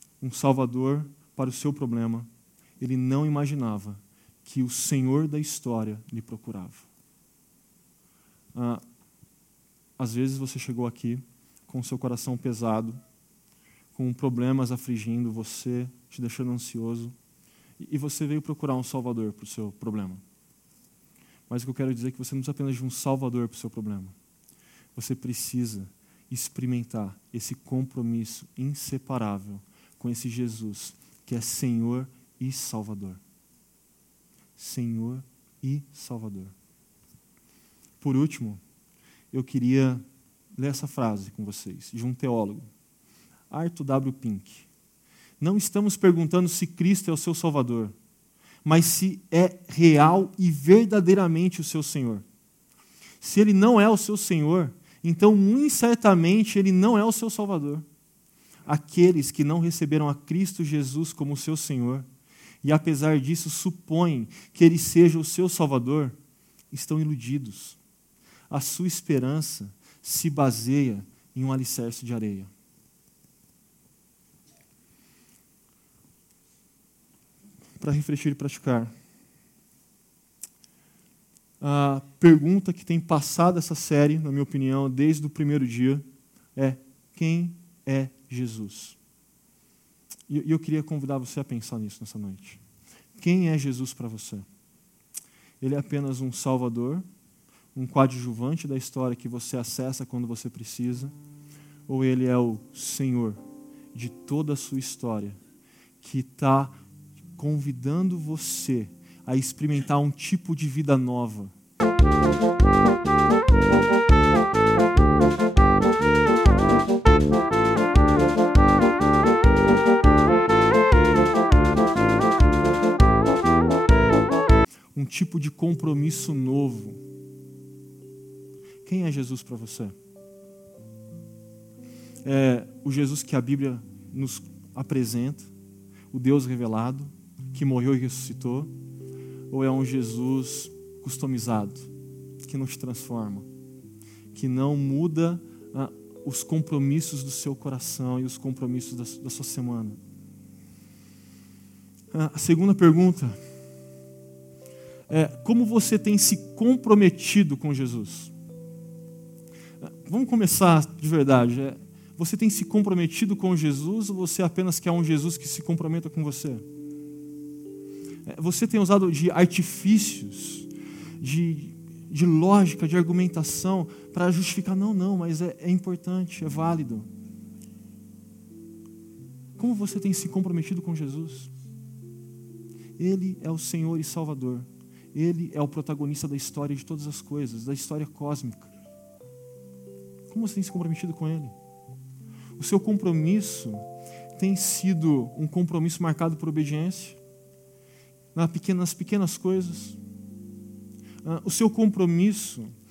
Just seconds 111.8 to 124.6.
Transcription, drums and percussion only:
111.99 kick
112.11 snare
112.22 snare
112.31 snare
112.40 snare
112.60 kick
112.72 snare
112.85 snare
113.05 snare
113.17 snare
113.29 snare
113.48 kick
113.61 snare
113.71 snare
113.81 snare
113.92 snare
114.09 kick
114.22 snare
114.34 snare
114.53 snare
114.66 snare
114.78 snare
114.97 kick
115.20 snare
115.30 snare
115.39 snare
115.57 kick
115.81 snare
115.91 snare
116.01 snare
116.14 snare
116.26 snare
116.35 snare
116.46 kick
116.57 snare
116.68 snare
116.78 snare
116.88 snare
117.07 kick
117.19 snare
117.32 snare
117.52 snare
117.64 snare
117.76 snare
117.96 kick
118.07 snare
118.18 snare
118.27 snare
118.37 snare
118.55 kick
118.67 snare
118.81 snare
119.00 snare
119.12 snare
119.25 snare
119.44 kick
119.56 snare
119.67 snare
119.76 snare
119.85 snare
120.04 kick
120.17 snare
120.48 snare
120.61 snare
120.73 snare
120.92 kick
121.04 snare
121.15 snare
121.25 snare
121.34 snare
121.52 kick
121.64 snare
121.76 snare
121.86 snare
121.96 snare
122.08 snare
122.20 snare
122.30 snare
122.40 kick
122.52 snare
122.64 snare
122.73 snare
122.82 snare
123.00 kick
123.25 snare
123.35 snare
123.45 snare
123.70 snare
123.89 kick
124.12 snare
124.31 snare
124.49 kick

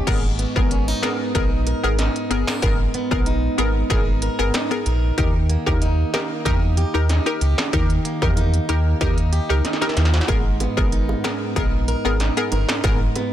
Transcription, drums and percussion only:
0.07 kick, closed hi-hat, crash
0.39 closed hi-hat
0.56 kick
0.71 closed hi-hat
1.03 finger snap, snare, closed hi-hat
1.35 kick, closed hi-hat
1.67 closed hi-hat
1.99 snare, closed hi-hat
2.16 closed hi-hat
2.31 closed hi-hat
2.47 finger snap, snare
2.62 kick, closed hi-hat
2.94 closed hi-hat
3.11 kick
3.26 closed hi-hat
3.58 closed hi-hat
3.90 kick, closed hi-hat
4.22 closed hi-hat
4.54 finger snap, snare, closed hi-hat
4.71 closed hi-hat
4.86 closed hi-hat
5.18 kick, closed hi-hat
5.50 closed hi-hat
5.67 kick
5.82 closed hi-hat
6.14 finger snap, snare, closed hi-hat
6.46 kick, closed hi-hat
6.77 closed hi-hat
7.09 snare, closed hi-hat
7.26 closed hi-hat
7.41 closed hi-hat
7.58 finger snap, snare
7.73 kick, closed hi-hat
7.90 closed hi-hat
8.05 closed hi-hat
8.22 kick
8.37 closed hi-hat
8.54 closed hi-hat
8.69 closed hi-hat
9.01 kick, closed hi-hat
9.18 closed hi-hat
9.33 closed hi-hat
9.65 snare, closed hi-hat
9.73 snare
9.82 snare, closed hi-hat
9.89 snare
9.97 snare, closed hi-hat
10.05 snare
10.14 snare
10.21 snare
10.29 kick, closed hi-hat, high bongo
10.60 closed hi-hat, high bongo
10.77 kick
10.92 closed hi-hat
11.09 high bongo
11.24 finger snap, snare, closed hi-hat, high bongo, low bongo
11.56 kick, closed hi-hat, high bongo
11.88 closed hi-hat
12.20 snare, closed hi-hat
12.37 closed hi-hat
12.52 closed hi-hat, low bongo
12.69 finger snap, snare
12.84 kick, closed hi-hat, high bongo
13.16 closed hi-hat, high bongo

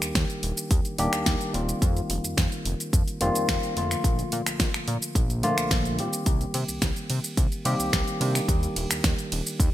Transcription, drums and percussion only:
0.02 finger snap, closed hi-hat, shaker
0.15 kick, snare, closed hi-hat, shaker
0.30 closed hi-hat, shaker
0.43 open hi-hat
0.57 closed hi-hat, shaker
0.71 kick, closed hi-hat, shaker
0.85 closed hi-hat, shaker
0.98 open hi-hat
1.13 finger snap, closed hi-hat, shaker
1.26 kick, snare, closed hi-hat, shaker
1.41 closed hi-hat, shaker
1.54 open hi-hat
1.69 closed hi-hat, shaker
1.82 kick, closed hi-hat, shaker
1.97 closed hi-hat, shaker
2.10 open hi-hat
2.24 closed hi-hat, shaker
2.38 kick, snare, closed hi-hat, shaker
2.52 closed hi-hat, shaker
2.65 open hi-hat
2.80 closed hi-hat, shaker
2.93 kick, closed hi-hat, shaker
3.08 closed hi-hat, shaker
3.21 open hi-hat
3.35 closed hi-hat, shaker
3.49 finger snap, kick, snare, closed hi-hat, shaker
3.63 closed hi-hat, shaker
3.77 open hi-hat
3.91 finger snap, closed hi-hat, shaker
4.04 kick, closed hi-hat, shaker
4.19 closed hi-hat, shaker
4.32 open hi-hat
4.46 finger snap, closed hi-hat, shaker
4.60 kick, snare, closed hi-hat, shaker
4.74 finger snap, closed hi-hat, shaker
4.88 open hi-hat
5.02 closed hi-hat, shaker
5.15 kick, closed hi-hat, shaker
5.30 closed hi-hat, shaker
5.43 open hi-hat
5.58 finger snap, closed hi-hat, shaker
5.71 kick, snare, closed hi-hat, shaker
5.85 closed hi-hat, shaker
5.99 open hi-hat
6.13 closed hi-hat, shaker
6.26 kick, closed hi-hat, shaker
6.41 closed hi-hat, shaker
6.54 open hi-hat, ride
6.68 closed hi-hat, shaker
6.82 kick, snare, closed hi-hat, shaker
6.96 closed hi-hat, shaker
7.10 open hi-hat, ride
7.24 closed hi-hat, shaker
7.37 kick, closed hi-hat, shaker
7.52 closed hi-hat, shaker
7.65 open hi-hat, ride
7.80 closed hi-hat, shaker
7.93 finger snap, kick, snare, closed hi-hat, shaker
8.08 closed hi-hat, shaker
8.21 open hi-hat, ride
8.35 finger snap, closed hi-hat, shaker
8.48 kick, closed hi-hat, shaker
8.63 closed hi-hat, shaker
8.76 open hi-hat, ride
8.91 finger snap, closed hi-hat, shaker
9.04 kick, snare, closed hi-hat, shaker
9.19 closed hi-hat, shaker
9.32 open hi-hat, ride
9.47 closed hi-hat, shaker
9.60 kick, closed hi-hat, shaker

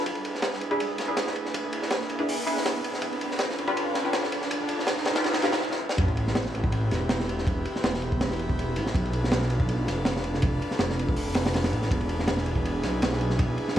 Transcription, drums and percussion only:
0.06 kick, ride
0.15 ride
0.25 ride
0.35 snare
0.42 snare, ride
0.53 snare
0.61 ride
0.71 kick
0.80 ride
0.98 snare, ride
1.17 snare, ride
1.27 snare
1.36 ride
1.45 snare
1.54 kick, ride
1.73 ride
1.82 snare
1.90 snare, ride
2.01 snare
2.09 ride
2.19 kick
2.29 open hi-hat
2.47 ride
2.57 snare
2.66 snare, ride
2.84 ride
2.94 snare
3.02 kick, ride
3.13 ride
3.21 ride
3.31 snare
3.39 snare, ride
3.49 snare
3.58 ride
3.68 kick
3.77 ride
3.94 snare, ride
4.13 snare, ride
4.23 snare
4.32 ride
4.42 snare
4.51 kick, ride
4.69 ride
4.79 snare
4.87 snare, ride
4.97 snare
5.05 snare, ride
5.15 snare, ride
5.24 snare, ride
5.34 snare, ride
5.42 snare, ride
5.52 snare, ride
5.61 snare
5.71 snare
5.89 snare
5.98 kick, ride
6.08 ride
6.17 ride
6.27 snare
6.35 snare, ride
6.45 snare
6.55 ride
6.64 kick
6.72 ride
6.91 snare, ride
7.09 snare, ride
7.20 snare
7.29 ride
7.38 snare
7.47 kick, ride
7.65 ride
7.76 snare
7.84 snare, ride
7.94 snare
8.02 ride
8.12 kick
8.21 snare, ride
8.31 snare
8.39 ride
8.49 kick
8.59 ride
8.76 ride
8.86 snare
8.95 kick, ride
9.05 ride
9.13 ride
9.24 snare
9.31 snare, ride
9.42 snare
9.50 ride
9.60 kick
9.69 ride
9.87 snare, ride
10.05 snare, ride
10.16 snare
10.24 ride
10.34 snare
10.42 kick, ride
10.62 ride
10.71 snare
10.79 snare, ride
10.90 snare
10.99 ride
11.09 kick
11.16 open hi-hat
11.34 snare, ride
11.45 snare, ride
11.54 snare, ride
11.64 snare, ride
11.73 ride
11.82 snare
11.91 kick, ride
12.01 ride
12.09 ride
12.19 snare
12.28 snare, ride
12.37 snare
12.46 ride
12.55 kick
12.65 ride
12.83 snare, ride
13.02 snare, ride
13.12 snare
13.21 ride
13.30 snare
13.39 kick, ride
13.58 ride
13.68 snare

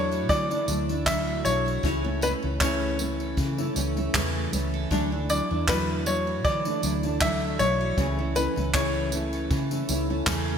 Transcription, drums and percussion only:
0.12 tambourine
0.29 kick, tambourine
0.51 tambourine
0.68 tambourine
0.70 tambourine
0.89 tambourine
1.06 kick, clap, tambourine
1.45 tambourine
1.68 tambourine
1.84 kick, tambourine
2.22 tambourine
2.61 kick, clap, tambourine
2.99 tambourine
3.20 tambourine
3.38 kick, tambourine
3.58 tambourine
3.76 tambourine
3.78 tambourine
3.97 tambourine
4.14 kick, clap, tambourine
4.53 tambourine
4.91 kick, tambourine
5.29 tambourine
5.68 kick, clap, tambourine
6.06 tambourine
6.45 kick, tambourine
6.65 tambourine
6.83 tambourine
7.03 tambourine
7.21 kick, clap, tambourine
7.59 tambourine
7.98 kick, tambourine
8.36 tambourine
8.57 tambourine
8.74 kick, clap, tambourine
9.12 tambourine
9.33 tambourine
9.51 kick, tambourine
9.71 tambourine
9.89 tambourine
10.27 kick, clap, tambourine

